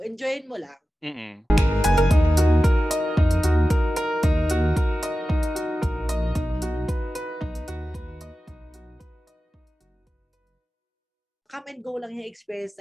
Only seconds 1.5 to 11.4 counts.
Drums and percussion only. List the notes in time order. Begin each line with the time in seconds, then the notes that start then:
1.57 finger snap, kick, closed hi-hat
1.84 closed hi-hat
1.97 closed hi-hat
2.11 kick, closed hi-hat
2.37 closed hi-hat
2.64 kick, closed hi-hat
2.91 closed hi-hat
3.17 kick
3.31 closed hi-hat
3.43 closed hi-hat
3.70 kick, closed hi-hat
3.96 closed hi-hat
4.23 kick, closed hi-hat
4.50 closed hi-hat
4.76 kick, closed hi-hat
5.03 closed hi-hat
5.30 kick
5.43 closed hi-hat
5.56 closed hi-hat
5.83 kick, closed hi-hat
6.09 closed hi-hat
6.35 kick, closed hi-hat
6.62 closed hi-hat
6.88 kick, closed hi-hat
7.15 closed hi-hat
7.41 kick
7.55 closed hi-hat
7.68 closed hi-hat
7.94 kick, closed hi-hat
8.21 closed hi-hat
8.47 kick, closed hi-hat
8.74 closed hi-hat
9.00 kick, closed hi-hat
9.27 closed hi-hat
9.54 kick
9.67 closed hi-hat
9.81 closed hi-hat
10.07 kick, closed hi-hat
10.33 closed hi-hat
10.47 closed hi-hat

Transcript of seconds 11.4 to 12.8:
Come and go lang yung experience